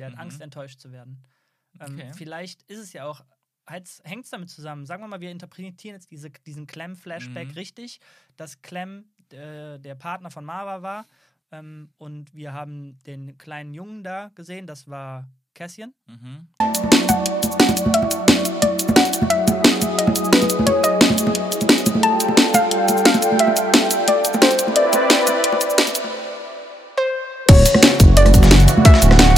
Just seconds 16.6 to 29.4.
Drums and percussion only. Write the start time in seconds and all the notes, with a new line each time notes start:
16.75 closed hi-hat, cabasa
16.83 muted conga
16.92 snare, closed hi-hat
17.09 closed hi-hat, muted conga, cabasa
17.26 closed hi-hat
17.43 closed hi-hat, muted conga, cabasa
17.52 cabasa
17.60 snare, closed hi-hat
17.69 closed hi-hat, muted conga, cabasa
17.77 closed hi-hat, cabasa
17.86 high conga
17.94 closed hi-hat
18.02 muted conga
18.11 closed hi-hat, cabasa
18.28 snare, closed hi-hat, muted conga
18.45 closed hi-hat, cabasa
18.62 closed hi-hat, muted conga
18.79 closed hi-hat, cabasa
18.88 muted conga, cabasa
18.96 snare, closed hi-hat
19.05 closed hi-hat, cabasa
19.13 closed hi-hat, cabasa
19.22 muted conga, high conga
19.30 closed hi-hat
19.47 closed hi-hat, muted conga, cabasa
19.64 snare, closed hi-hat
19.82 closed hi-hat, muted conga, cabasa
19.99 closed hi-hat
20.07 muted conga
20.16 closed hi-hat, cabasa
20.25 cabasa
20.33 snare, closed hi-hat
20.42 closed hi-hat, muted conga, cabasa
20.50 closed hi-hat, cabasa
20.59 high conga
20.67 closed hi-hat, muted conga
20.84 closed hi-hat, cabasa
21.01 snare, closed hi-hat, muted conga
21.10 high conga
21.18 closed hi-hat, cabasa
21.27 muted conga
21.35 closed hi-hat
21.52 closed hi-hat, cabasa
21.61 closed hi-hat, muted conga, cabasa
21.69 snare, closed hi-hat
21.78 closed hi-hat, cabasa
21.86 closed hi-hat, muted conga, cabasa
21.95 high conga
22.03 closed hi-hat
22.20 closed hi-hat, cabasa
22.28 muted conga
22.37 snare, closed hi-hat
22.54 closed hi-hat, muted conga, cabasa
22.71 closed hi-hat
22.88 closed hi-hat, muted conga, cabasa
22.97 cabasa
23.05 snare, closed hi-hat
23.14 closed hi-hat, muted conga, cabasa
23.22 closed hi-hat, cabasa
23.32 high conga
23.39 closed hi-hat
23.47 muted conga
23.57 closed hi-hat, cabasa
23.74 snare, closed hi-hat, muted conga
23.91 closed hi-hat, cabasa
24.07 closed hi-hat, muted conga
24.25 closed hi-hat, cabasa
24.33 muted conga, cabasa
24.42 snare, closed hi-hat
24.51 closed hi-hat, cabasa
24.59 closed hi-hat, cabasa
24.67 muted conga, high conga
24.76 closed hi-hat
24.93 closed hi-hat, muted conga, cabasa
25.10 snare, closed hi-hat
25.27 closed hi-hat, muted conga, cabasa
25.44 closed hi-hat
25.52 muted conga
25.61 closed hi-hat, cabasa
25.70 cabasa
25.78 snare, closed hi-hat
25.87 closed hi-hat, muted conga, cabasa
25.95 closed hi-hat, cabasa
26.04 high conga
27.49 kick, closed hi-hat, crash
27.66 closed hi-hat, cabasa
27.74 cross-stick, muted conga
27.83 snare, closed hi-hat
28.00 kick, closed hi-hat, cabasa
28.17 closed hi-hat
28.26 cross-stick, closed hi-hat, muted conga
28.34 kick, closed hi-hat, cabasa
28.43 snare, cabasa
28.51 snare, closed hi-hat
28.60 closed hi-hat, cabasa
28.68 closed hi-hat, cabasa
28.77 high conga
28.85 kick, closed hi-hat
28.94 snare
29.02 closed hi-hat, cabasa
29.11 cross-stick, snare, muted conga
29.19 snare, closed hi-hat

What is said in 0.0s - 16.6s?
Der hat Mhm. Angst, enttäuscht zu werden. Ähm, Okay. Vielleicht ist es ja auch, hängt es damit zusammen. Sagen wir mal, wir interpretieren jetzt diese, diesen Clem-Flashback Mhm. richtig, dass Clem äh, der Partner von Marva war ähm, und wir haben den kleinen Jungen da gesehen, das war Cassian Mhm.